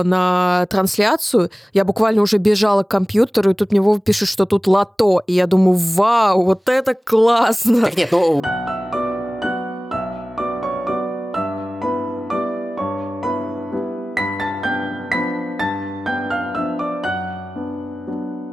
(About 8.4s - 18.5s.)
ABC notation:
X:1
M:3/4
L:1/8
Q:1/4=125
K:Bm
V:1 name="Grand piano"
[ff'] [ee'] [dd']2 [ff']2 | [ee']2 [dd'] [cc'] [dd']2 | [ee']2 [Bb]2 [dd']2 | [cc']2 [Bb]4 |
[bb'] [aa'] [gg']2 [bb']2 | [aa']2 [gg'] [=f=f'] [ee'] [dd'] | [ff']6 |]
V:2 name="Grand piano"
B,,,2 [B,F]2 [F,B,F]2 | B,,,2 [B,F]2 [F,B,F]2 | G,,2 [B,E]2 [G,B,E]2 | G,,2 [B,E]2 [G,B,E]2 |
G,,2 [B,D]2 [=F,B,D]2 | G,,2 [B,D]2 [=F,B,D]2 | F,,2 [B,D]2 [F,B,D]2 |]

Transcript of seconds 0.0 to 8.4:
на трансляцию. Я буквально уже бежала к компьютеру, и тут мне Вова пишет, что тут лото. И я думаю, вау, вот это классно. Так нет, ну